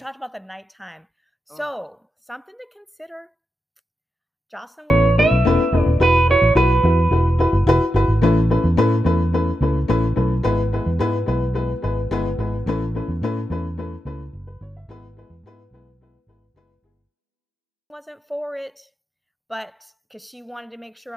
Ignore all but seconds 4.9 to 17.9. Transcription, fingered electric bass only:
4.90 5.23 A1 loud
5.31 5.43 B1 loud
5.45 5.56 E1 loud
5.72 5.84 E1 loud
5.86 5.98 D#1 medium
6.00 6.34 E1 loud
6.42 6.53 A1 loud
6.55 6.78 B1 medium
6.84 7.06 E2 loud
7.11 7.45 E1 loud
7.53 7.64 F#1 medium
7.66 7.78 E1 loud
7.94 8.06 G1 medium
8.08 8.19 G#1 medium
8.22 8.56 A1 loud
8.64 8.75 E2 medium
8.78 9.01 A2 loud
9.05 9.51 E2 medium
9.61 9.84 C#2 medium
9.89 10.12 A1 medium
10.17 10.40 B1 loud
10.45 10.79 G#1 loud
10.86 10.98 E2 medium
11.00 11.23 G#2 loud
11.28 11.73 B1 medium
11.84 12.06 G#1 medium
12.11 12.34 G1 medium
12.38 12.61 G#1 loud
12.66 13.00 A1 loud
13.08 13.20 E2 medium
13.22 13.44 A2 loud
13.50 13.95 E2 loud
14.05 14.28 C#2 medium
14.33 14.56 F#1 medium
14.61 14.84 G1 loud
14.88 15.23 G#1 loud
15.30 15.41 E2 medium
15.44 15.67 G#2 loud
15.71 16.17 B1 medium
16.27 16.50 G#1 medium
16.54 16.77 F#1 medium
16.82 17.05 G1 medium

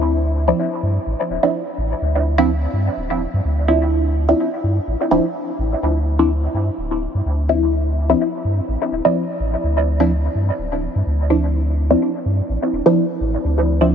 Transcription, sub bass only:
0.00 0.52 D2 medium
0.83 0.99 G2 medium
1.06 1.15 A1 medium
1.30 1.38 D1 medium
1.78 1.94 A1 medium
2.02 2.67 D2 medium
2.73 2.89 G2 medium
2.97 3.26 D1 medium
3.34 3.41 G2 medium
3.45 4.33 D2 medium
4.63 4.79 G2 medium
4.87 4.96 A1 medium
5.11 5.19 D1 medium
5.59 5.75 A1 medium
5.83 6.48 D2 loud
6.54 6.70 G2 medium
6.78 7.07 D1 medium
7.14 7.21 G2 medium
7.25 8.14 D2 medium
8.44 8.60 G2 medium
8.68 8.76 A1 medium
8.92 9.00 D1 medium
9.40 9.56 A1 medium
9.63 10.29 D2 loud
10.35 10.51 G2 medium
10.59 10.88 D1 medium
10.95 11.02 G2 loud
11.06 11.95 D2 medium
12.25 12.41 G2 medium
12.49 12.57 A1 medium
12.73 12.81 D1 medium
13.20 13.36 A1 medium
13.44 13.94 D2 medium

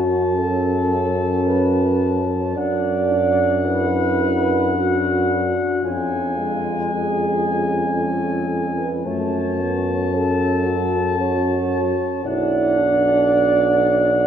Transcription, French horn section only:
0.00 0.34 F#4 medium
0.38 1.47 A4 medium
1.47 2.29 B4 medium
2.29 2.56 C#5 medium
2.56 3.63 D5 medium
3.65 4.72 B4 medium
4.75 5.84 F#4 medium
5.83 6.91 F4 medium
6.92 7.79 G#4 medium
7.96 8.76 A4 medium
8.78 9.05 B4 medium
9.06 10.14 C#5 medium
10.14 11.18 A4 medium
11.19 12.25 C#5 medium
12.26 14.27 D5 medium

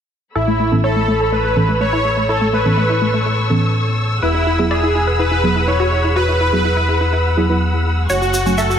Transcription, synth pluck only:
0.35 0.44 A4 medium
0.48 0.56 A3 medium
0.60 0.68 A3 medium
0.72 0.80 A3 medium
0.84 0.92 C#5 loud
0.96 1.04 A3 medium
1.08 1.16 A3 medium
1.20 1.28 A4 medium
1.32 1.40 A3 medium
1.44 1.53 A3 medium
1.69 1.77 A3 medium
1.81 1.89 A3 medium
1.93 2.01 E4 medium
2.05 2.13 A3 medium
2.17 2.25 A3 medium
2.29 2.37 E4 medium
2.41 2.49 A3 medium
2.53 2.61 A3 medium
2.77 2.86 A3 medium
2.90 2.98 E4 medium
3.02 3.10 A3 medium
3.14 3.22 A3 medium
3.26 3.34 A3 medium
4.22 4.31 B4 medium
4.35 4.43 E4 medium
4.47 4.55 E4 medium
4.59 4.67 E4 medium
4.71 4.79 D5 loud
4.83 4.91 E4 medium
4.95 5.03 E4 medium
5.07 5.15 B4 medium
5.19 5.28 E4 medium
5.31 5.40 E4 medium
5.56 5.64 E4 medium
5.68 5.76 E4 medium
5.80 5.88 F#4 medium
5.92 6.00 E4 medium
6.04 6.12 E4 medium
6.16 6.24 F#4 medium
6.28 6.36 E4 medium
6.40 6.49 E4 medium
6.65 6.73 E4 medium
6.77 6.85 E4 medium
6.89 6.97 E4 medium
7.01 7.09 E4 medium
7.13 7.21 E4 medium
8.10 8.18 C#5 loud
8.22 8.30 F#4 medium
8.34 8.42 F#4 medium
8.46 8.54 F#4 medium
8.58 8.66 E5 loud
8.70 8.78 F#4 medium

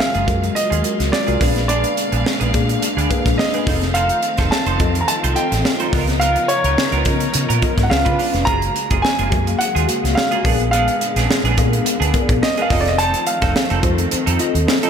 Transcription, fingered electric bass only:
0.15 0.25 F#1 medium
0.28 0.49 F#2 medium
0.71 0.81 D#2 medium
1.00 1.10 C#2 medium
1.28 1.38 C2 medium
1.41 1.83 A#1 loud
2.13 2.22 A#1 medium
2.41 2.51 A#1 medium
2.54 2.75 A#2 medium
2.97 3.07 D2 medium
3.26 3.35 A#1 medium
3.67 4.09 F1 loud
4.39 4.48 F1 medium
4.66 4.76 F1 medium
4.80 5.01 F2 medium
5.24 5.34 C2 medium
5.52 5.62 A1 medium
5.93 6.35 C#2 loud
6.64 6.74 C#2 medium
6.92 7.02 C#2 medium
7.06 7.27 C#3 loud
7.35 7.46 C#3 medium
7.50 7.59 A#2 medium
7.78 7.88 G#2 medium
7.91 8.02 C#2 loud
8.06 8.16 C#3 medium
8.34 8.44 F1 medium
8.91 9.01 F#1 medium
9.19 9.29 F#1 medium
9.32 9.53 F#2 loud
9.76 9.85 D#2 loud
10.04 10.14 C#2 medium
10.45 10.87 A#1 medium
11.16 11.26 A#1 loud
11.44 11.54 A#1 medium
11.58 11.79 A#2 medium
12.00 12.10 D2 medium
12.29 12.39 A#1 medium
12.71 13.13 F1 loud
13.42 13.52 F1 loud
13.71 13.80 F1 medium
13.83 14.04 F2 medium
14.13 muted fingered electric bass stroke soft
14.27 14.37 F2 loud
14.55 14.64 D#2 medium

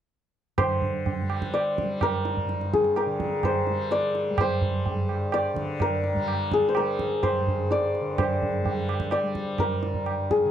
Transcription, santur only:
0.58 3.22 C5 medium
1.54 3.91 D5 medium
2.02 2.96 A#4 medium
2.73 5.75 G#4 medium
2.97 5.78 A#4 medium
3.45 4.40 C5 medium
3.92 5.33 D5 medium
4.41 6.68 C5 medium
5.34 7.71 D5 medium
5.82 6.76 A#4 medium
6.53 9.55 G#4 medium
6.69 7.23 C5 medium
6.77 9.58 A#4 medium
7.23 8.18 C5 medium
7.72 9.12 D5 medium
8.19 10.51 C5 medium
9.12 10.51 D5 medium
9.60 10.51 A#4 medium
10.31 10.51 G#4 medium

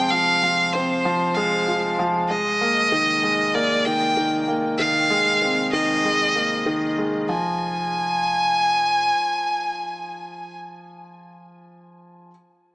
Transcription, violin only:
0.00 0.12 G5 loud
0.10 0.74 F5 loud
0.73 1.36 C5 loud
1.34 1.98 F5 loud
2.28 3.56 D#5 loud
3.54 3.87 D5 loud
3.85 4.48 G5 loud
4.78 5.69 F5 loud
5.73 6.94 D#5 loud
7.28 10.55 G#5 loud

